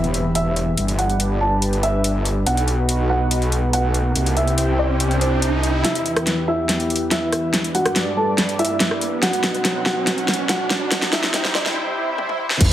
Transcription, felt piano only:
Already playing: E5
0.35 E5
0.99 F#5
1.41 A5
1.83 E5
2.46 F#5
3.10 F#5
3.73 F#5
4.37 E5
4.79 D5
5.21 C5
5.84 E4 E5
6.48 E4 E5
7.11 E4 E5
7.75 F#4 F#5
8.17 A4 A5
8.59 E4 E5
9.22 F#4 F#5
9.86 F#4 F#5
10.49 F#4 F#5
11.13 E4 E5
11.55 D4 D5

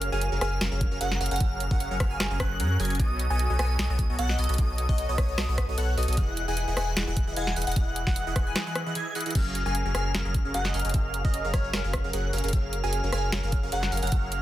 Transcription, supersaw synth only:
0.12 F#3 C#4 G#4 A#4 F5
0.32 F#3 C#4 G#4 A#4 F5
0.41 F#3 C#4 G#4 A#4 F5
0.61 F#3 C#4 G#4 A#4 F5
0.72 F#3 C#4 G#4 A#4 F5
0.92 F#3 C#4 G#4 A#4 F5
1.01 F#3 C#4 G#4 A#4 F#5
1.21 F#3 C#4 G#4 A#4 F5
1.31 F#3 C#4 G#4 A#4 F5
1.41 A#4
1.71 F#3 C#4 G#4 A#4 F5
1.91 F#3 C#4 G#4 A#4 F5
2.00 F#3 F5
2.20 F#3 C#4 G#4 A#4 F5
2.31 F#3 C#4 G#4 A#4 F5
2.40 F#3 F#5
2.60 F#3 C#4 G#4 A#4 F#5
2.80 F#3 C#4 G#4 A#4 G#5
3.00 B3 F#4 A4 C#5 D#5
3.30 B3 F#4 A4 C#5 D#5
3.50 B3 F#4 A4 C#5 D#5
3.59 B3 F#4 A4 C#5 D#5
3.79 B3 F#4 A4 C#5 D#5
3.90 B3 F#4 A4 C#5 D#5
4.10 B3 F#4 A4 C#5 D#5
4.19 B3 F#4 A4 C#5 F#5
4.39 B3 F#4 A4 C#5 D#5
4.49 B3 F#4 A4 C#5 D#5
4.59 B3
4.89 B3 F#4 A4 C#5 D#5
5.09 B3 F#4 A4 C#5 D#5
5.38 B3 F#4 A4 C#5 D#5
5.49 B3 F#4 A4 C#5 D#5
5.69 B3 F#4 A4 C#5 D#5
5.78 B3 F#4 A4 C#5 F#5
5.98 B3 F#4 A4 C#5 D#5
6.08 B3 F#4 A4 C#5 D#5
6.17 E3 E4 G#4 D#5
6.48 E3 E4 G#4 D#5 F#5
6.68 E3 E4 G#4 D#5 F#5
6.77 E3 E4 G#4 D#5 F#5
6.97 E3 E4 G#4 D#5 F#5
7.08 E3 E4 G#4 D#5 F#5
7.27 E3 E4 G#4 D#5 F#5
7.37 E3 E4 G#4 D#5 G#5
7.57 E3 E4 G#4 D#5 F#5
7.67 E3 E4 G#4 D#5 F#5
7.77 E3 D#5 F#5
8.07 G#4 F#5
8.27 E3 E4 G#4 D#5 F#5
8.36 E3 E4 G#4 D#5
8.56 E3 E4 G#4 D#5 F#5
8.67 E3 E4 G#4 D#5 F#5
8.86 E3 E4 G#4 D#5 F#5
8.96 E3 E4 G#4 D#5 G#5
9.16 E3 E4 G#4 D#5 F#5
9.26 E3 E4 G#4 D#5 F#5
9.35 F#3 C#4 G#4 A#4 F5
9.66 F#3 C#4 G#4 A#4 F5
9.86 F#3 C#4 G#4 A#4 F5
9.95 F#3 C#4 G#4 A#4 F5
10.15 F#3 C#4 G#4 A#4 F5
10.25 F#3 C#4 G#4 A#4 F5
10.45 F#3 C#4 G#4 A#4 F5
10.54 F#3 C#4 G#4 A#4 F#5
10.74 F#3 C#4 G#4 A#4 F5
10.85 F#3 C#4 G#4 A#4 F5
10.94 F#3 C#4 G#4 A#4 F5
11.25 F#3 C#4 G#4 A#4 F5
11.45 F#3 C#4 G#4 A#4 F5
11.54 C#4
11.74 F#3 C#4 G#4 A#4 F5
11.84 F#3 C#4 G#4 A#4 F5
12.04 F#3 C#4 G#4 A#4 F5
12.13 F#3 C#4 G#4 A#4 F#5
12.33 F#3 C#4 G#4 A#4 F5
12.44 F#3 C#4 G#4 A#4 F5
12.84 F#3 C#4 G#4 A#4 F5
13.04 F#3 C#4 G#4 A#4 F5
13.13 F#3 C#4 G#4 A#4 F5
13.33 F#3 C#4 G#4 A#4 F5
13.43 F#3 C#4 G#4 A#4 F5
13.63 F#3 C#4 G#4 A#4 F5
13.72 F#3 C#4 G#4 A#4 F#5
13.92 F#3 C#4 G#4 A#4 F5
14.03 F#3 C#4 G#4 A#4 F5
14.12 F#3 G#4

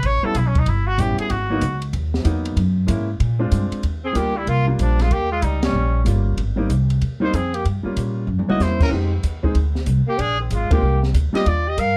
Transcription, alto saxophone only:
4.04 C4
4.15 A#3
4.36 G3
4.48 A#3
4.69 D3
4.79 F3
5.01 G#3
5.11 A#3
5.31 G#3
5.43 G3
5.63 G3
7.22 D#4
7.34 C4
7.54 A#3
8.49 F#4
8.62 E4
8.82 C#4
10.07 A#3
10.18 D4
10.40 D#3
10.51 G#3
10.71 A#3
11.35 G4
11.47 F4
11.67 G4
11.79 A#4

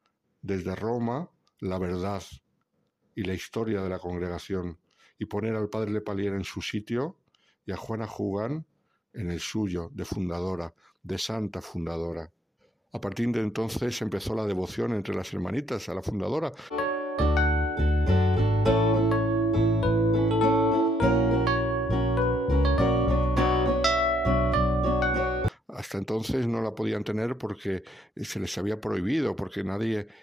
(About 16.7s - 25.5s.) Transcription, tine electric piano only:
16.78 C#5
17.19 D5
17.37 F#5
18.66 A4
19.12 C#5
19.83 B4
20.31 A4
20.41 A4
21.00 A#4
21.47 C#5
22.17 B4
22.65 C#5
22.78 D5
23.37 C#5
23.84 E5
24.53 D5
25.02 F#5

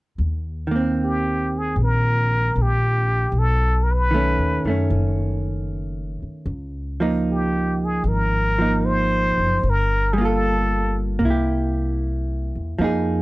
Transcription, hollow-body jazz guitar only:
0.67 D#3
0.71 A#3
0.76 C4
4.11 D#3 A3
4.16 C#4
4.66 D#3 A3 C#4
7.00 F3 A#3 D#4
8.59 F3 A#3 D#4
10.13 G3
10.18 A#3 F4
10.25 A4
11.19 A#3
11.25 E4
11.30 G4
12.78 F3 A#3 D#4
12.84 G#4

